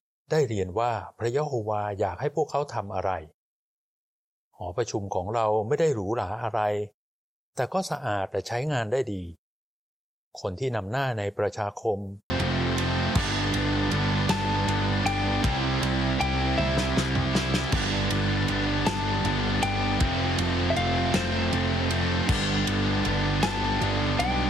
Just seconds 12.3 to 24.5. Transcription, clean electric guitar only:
12.30 12.83 C5 medium
14.30 15.06 A5 loud
15.06 15.78 G5 loud
16.20 16.56 G5 loud
16.58 17.40 E5 medium
18.87 19.62 A5 loud
19.63 20.35 G5 loud
20.70 20.76 E5 medium
20.77 21.16 F5 loud
21.15 21.97 C5 medium
23.43 24.19 A5 loud
24.19 24.50 G5 loud

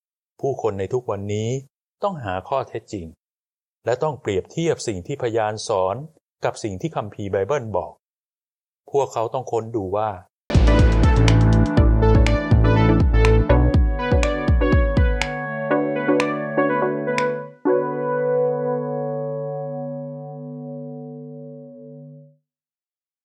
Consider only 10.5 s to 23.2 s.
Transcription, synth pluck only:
10.67 11.33 D4 medium
10.67 11.33 E4 medium
10.67 11.33 A4 medium
10.67 11.33 D5 medium
11.77 12.02 D4 medium
11.77 12.02 E4 medium
11.77 12.02 A4 medium
11.77 12.02 D5 loud
12.15 12.47 D4 medium
12.15 12.48 E4 medium
12.15 12.48 A4 medium
12.15 12.48 C#5 medium
12.64 12.80 D4 medium
12.64 12.80 E4 medium
12.64 12.80 A4 medium
12.64 12.80 D5 medium
12.89 13.46 D4 medium
12.89 13.46 E4 medium
12.89 13.46 A4 medium
12.89 13.46 D5 medium
13.49 13.99 D4 medium
13.49 13.99 F#4 medium
13.49 13.99 B4 medium
13.49 13.99 C#5 loud
14.12 14.44 D4 medium
14.12 14.44 F#4 medium
14.12 14.44 B4 medium
14.12 14.44 C#5 medium
14.61 15.27 D4 medium
14.61 15.27 F#4 medium
14.61 15.27 B4 medium
14.61 15.27 C#5 medium
15.71 15.96 D4 medium
15.71 15.96 F#4 medium
15.71 15.96 B4 medium
15.71 15.96 C#5 medium
16.08 16.41 D4 medium
16.08 16.41 F#4 medium
16.08 16.41 B4 medium
16.08 16.41 C#5 medium
16.57 16.73 D4 medium
16.57 16.74 F#4 medium
16.57 16.74 B4 medium
16.57 16.74 C#5 medium
16.82 17.40 D4 medium
16.82 17.40 F#4 medium
16.82 17.40 B4 medium
16.82 17.40 C#5 medium
17.65 22.31 D4 medium
17.65 22.32 F#4 medium
17.65 22.34 B4 medium
17.69 22.35 C#5 medium

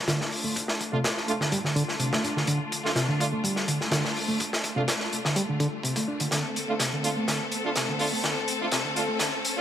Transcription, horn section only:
0.92 0.98 A3 medium
0.92 0.99 D4 medium
0.92 0.98 F4 medium
1.28 1.35 A3 medium
1.28 1.35 D4 medium
1.28 1.35 F4 medium
2.85 2.91 A3 medium
2.85 2.91 D4 medium
2.85 2.91 F4 medium
3.20 3.27 A3 medium
3.20 3.27 D4 medium
3.20 3.27 F4 medium
4.77 4.83 A3 medium
4.77 4.83 D4 medium
4.77 4.83 F4 medium
6.68 6.75 A3 medium
6.68 6.75 D4 medium
6.68 6.74 F4 medium
7.04 7.11 A3 medium
7.04 7.11 D4 medium
7.04 7.11 F4 medium
7.65 7.71 A3 medium
7.65 7.71 D4 medium
7.65 7.71 F4 medium
8.00 8.07 A3 medium
8.00 8.07 D4 medium
8.00 8.07 F4 loud
8.61 8.67 A3 medium
8.61 8.67 D4 medium
8.61 8.67 F4 medium
8.96 9.02 A3 medium
8.96 9.03 D4 medium
8.96 9.03 F4 medium
9.57 9.60 A3 medium
9.57 9.60 D4 medium
9.57 9.60 F4 medium

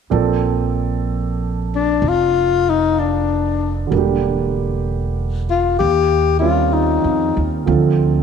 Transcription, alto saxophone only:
1.75 2.10 D4 medium
2.08 2.71 F4 medium
2.70 3.01 D#4 medium
2.99 3.77 D4 medium
5.51 5.78 F4 medium
5.79 6.37 G4 medium
6.39 6.75 F4 medium
6.73 7.52 D#4 medium

